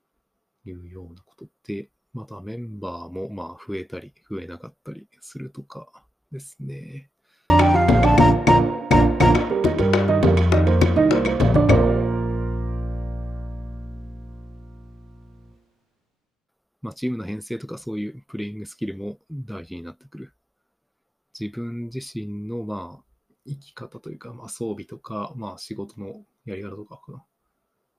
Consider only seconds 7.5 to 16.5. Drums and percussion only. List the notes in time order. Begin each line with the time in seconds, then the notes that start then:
7.59 high bongo, high conga, high timbale, claves
7.74 high bongo, high conga
7.88 high bongo, low bongo, high conga, high timbale, low timbale
8.03 high bongo, high conga, high timbale, claves
8.18 high bongo, high conga, high timbale, claves
8.47 high bongo, high conga, high timbale, claves
8.91 high bongo, high conga, high timbale, claves
9.20 high bongo, high conga, high timbale, claves
9.35 high bongo, high conga, high timbale, claves
9.50 high conga
9.64 high bongo, high conga, high timbale, low timbale
9.79 high bongo, high conga, high timbale
9.93 high bongo, high conga, high timbale, claves
10.08 high bongo, high conga
10.23 high bongo, low bongo, high conga, high timbale, low timbale
10.37 high bongo, high timbale, claves
10.52 high bongo, high conga
10.67 high conga, high timbale
10.81 high bongo, high conga, high timbale, low timbale, claves
10.96 high bongo, high conga
11.11 high bongo, high conga, high timbale
11.25 high bongo, high conga, high timbale, claves
11.40 high bongo, low bongo, high conga, high timbale, low timbale
11.54 high bongo, high conga
11.69 low bongo, low conga, low timbale, claves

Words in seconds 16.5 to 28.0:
まあ、チームの編成とかそういうプレイングスキルも大事になってくる。自分自身の、まあ、生き方というか、まあ、装備とか、まあ、仕事のやり方とかかな。